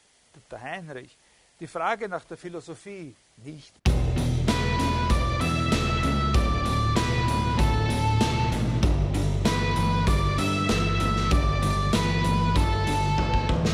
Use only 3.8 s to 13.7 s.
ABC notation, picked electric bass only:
X:1
M:4/4
L:1/8
Q:1/4=97
K:Edor
V:1 name="Picked electric bass" clef=bass
E,,, E,,, E,,, E,,, E,,, E,, E,,, C,, | D,,,2 D,,, D,,, D,,, D,,, D,,, A,,, | G,,, G,,, G,,, G,,, G,,, G,, G,,, G,,, | G,,,2 G,,, G,,, G,,, G,,, G,,, D,,, |]